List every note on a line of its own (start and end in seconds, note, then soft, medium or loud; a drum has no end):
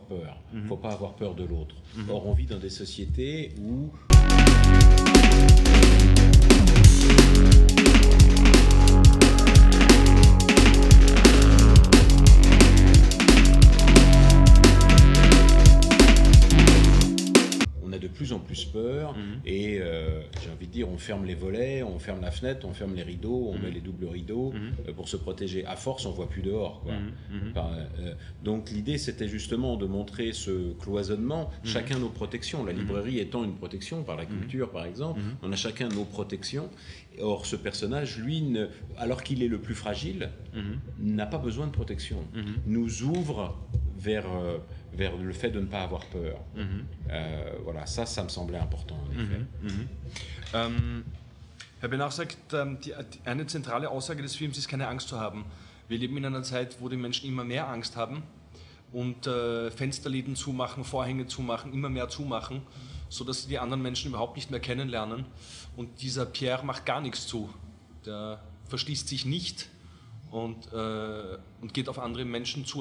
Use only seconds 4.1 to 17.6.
4.10 4.96 F#1 loud
4.10 17.65 F#3 medium
4.10 17.65 C#4 medium
4.10 6.82 F#4 medium
4.10 kick loud
4.10 closed hi-hat loud
4.10 closed hi-hat medium
4.29 snare medium
4.29 closed hi-hat medium
4.38 snare soft
4.47 snare loud
4.47 closed hi-hat medium
4.47 closed hi-hat loud
4.64 closed hi-hat medium
4.73 snare soft
4.81 kick loud
4.81 closed hi-hat loud
4.81 closed hi-hat medium
4.89 snare soft
4.98 closed hi-hat medium
5.06 snare soft
5.06 closed hi-hat soft
5.14 5.47 F#1 loud
5.14 snare loud
5.14 closed hi-hat medium
5.23 snare medium
5.31 snare loud
5.31 closed hi-hat medium
5.40 snare medium
5.40 closed hi-hat soft
5.48 kick loud
5.48 closed hi-hat medium
5.48 closed hi-hat loud
5.57 snare soft
5.57 closed hi-hat soft
5.65 6.15 G#1 loud
5.65 snare loud
5.65 closed hi-hat medium
5.74 snare medium
5.74 snare soft
5.74 closed hi-hat medium
5.82 snare loud
5.82 closed hi-hat medium
5.82 closed hi-hat loud
5.91 snare soft
5.91 closed hi-hat soft
6.00 snare soft
6.00 closed hi-hat medium
6.16 6.32 F#1 loud
6.16 snare loud
6.16 closed hi-hat medium
6.16 closed hi-hat loud
6.33 6.83 E1 loud
6.33 kick loud
6.33 closed hi-hat medium
6.42 snare soft
6.42 closed hi-hat soft
6.50 snare loud
6.50 closed hi-hat loud
6.50 closed hi-hat medium
6.50 high tom medium
6.59 kick medium
6.59 high tom medium
6.67 snare loud
6.67 closed hi-hat medium
6.76 snare soft
6.76 closed hi-hat soft
6.76 mid tom medium
6.84 7.68 F#1 loud
6.84 12.24 G#4 medium
6.84 kick loud
6.84 closed hi-hat loud
6.84 closed hi-hat medium
6.84 crash medium
7.01 snare medium
7.01 closed hi-hat medium
7.10 snare soft
7.18 snare loud
7.18 closed hi-hat loud
7.18 closed hi-hat medium
7.35 closed hi-hat medium
7.44 snare medium
7.51 kick loud
7.51 closed hi-hat loud
7.69 closed hi-hat medium
7.77 snare soft
7.77 closed hi-hat soft
7.86 8.19 F#1 medium
7.86 snare loud
7.86 closed hi-hat medium
7.86 closed hi-hat loud
7.94 snare medium
8.03 closed hi-hat medium
8.11 snare soft
8.11 closed hi-hat soft
8.19 9.03 F#1 loud
8.19 kick loud
8.19 closed hi-hat loud
8.29 snare soft
8.36 closed hi-hat medium
8.45 snare soft
8.54 snare loud
8.54 closed hi-hat medium
8.54 closed hi-hat loud
8.62 closed hi-hat soft
8.70 closed hi-hat medium
8.70 open hi-hat medium
8.79 snare soft
8.88 closed hi-hat loud
8.88 closed hi-hat medium
9.05 9.54 F#1 loud
9.05 kick loud
9.05 closed hi-hat medium
9.13 closed hi-hat soft
9.21 snare loud
9.21 closed hi-hat medium
9.38 closed hi-hat medium
9.47 snare soft
9.47 closed hi-hat soft
9.55 10.39 F#1 loud
9.55 kick loud
9.55 closed hi-hat medium
9.72 snare medium
9.72 closed hi-hat medium
9.81 snare soft
9.89 snare loud
9.89 closed hi-hat medium
10.06 closed hi-hat medium
10.15 snare medium
10.23 kick loud
10.23 closed hi-hat medium
10.40 closed hi-hat medium
10.48 snare soft
10.48 closed hi-hat soft
10.56 10.90 F#1 medium
10.56 snare loud
10.56 closed hi-hat medium
10.56 closed hi-hat loud
10.66 snare medium
10.74 closed hi-hat medium
10.83 snare soft
10.83 closed hi-hat soft
10.91 11.24 F#1 loud
10.91 kick loud
10.91 closed hi-hat medium
11.00 snare medium
11.08 closed hi-hat medium
11.17 snare soft
11.24 11.57 G#1 loud
11.24 snare loud
11.24 closed hi-hat medium
11.33 snare soft
11.33 closed hi-hat soft
11.42 closed hi-hat medium
11.42 open hi-hat medium
11.50 snare soft
11.59 11.74 A1 loud
11.59 closed hi-hat medium
11.68 snare soft
11.76 12.25 F#1 loud
11.76 kick loud
11.76 closed hi-hat medium
11.84 closed hi-hat soft
11.92 snare loud
11.92 closed hi-hat medium
12.01 kick medium
12.10 closed hi-hat medium
12.18 closed hi-hat soft
12.27 13.10 F#1 loud
12.27 17.65 E4 loud
12.27 kick loud
12.27 closed hi-hat loud
12.43 snare soft
12.43 closed hi-hat medium
12.52 snare soft
12.60 snare loud
12.60 closed hi-hat medium
12.77 closed hi-hat medium
12.86 snare medium
12.94 kick loud
12.94 closed hi-hat medium
13.02 snare soft
13.11 closed hi-hat medium
13.20 snare soft
13.20 closed hi-hat soft
13.28 13.61 F#1 loud
13.28 snare loud
13.28 closed hi-hat medium
13.37 snare medium
13.45 closed hi-hat medium
13.54 closed hi-hat soft
13.62 14.46 F#1 loud
13.62 kick loud
13.62 closed hi-hat medium
13.71 snare soft
13.79 closed hi-hat medium
13.88 snare soft
13.95 snare loud
13.95 closed hi-hat loud
13.95 closed hi-hat medium
14.05 closed hi-hat soft
14.13 closed hi-hat medium
14.13 open hi-hat medium
14.21 snare soft
14.30 closed hi-hat medium
14.46 14.96 F#1 loud
14.46 kick loud
14.46 closed hi-hat medium
14.56 closed hi-hat soft
14.64 snare loud
14.64 closed hi-hat medium
14.81 closed hi-hat medium
14.89 snare medium
14.89 snare soft
14.89 closed hi-hat soft
14.98 15.81 F#1 loud
14.98 kick loud
14.98 closed hi-hat loud
14.98 closed hi-hat medium
15.15 snare medium
15.15 closed hi-hat medium
15.23 snare soft
15.32 snare loud
15.32 closed hi-hat medium
15.49 closed hi-hat medium
15.58 snare medium
15.66 kick loud
15.66 closed hi-hat medium
15.82 closed hi-hat medium
15.91 snare soft
15.91 closed hi-hat soft
15.99 16.32 F#1 loud
15.99 snare loud
15.99 closed hi-hat medium
16.08 snare medium
16.16 closed hi-hat medium
16.25 snare soft
16.25 closed hi-hat soft
16.33 kick loud
16.33 closed hi-hat medium
16.33 closed hi-hat loud
16.42 snare medium
16.42 closed hi-hat soft
16.50 17.00 G#1 loud
16.50 closed hi-hat medium
16.59 snare soft
16.67 snare loud
16.67 closed hi-hat medium
16.76 snare soft
16.84 closed hi-hat medium
16.84 open hi-hat medium
16.92 snare medium
17.01 closed hi-hat loud
17.01 closed hi-hat medium
17.18 closed hi-hat medium
17.27 closed hi-hat soft
17.35 snare loud
17.35 closed hi-hat loud
17.35 closed hi-hat medium
17.52 closed hi-hat medium
17.60 snare medium
17.60 snare soft
17.60 closed hi-hat soft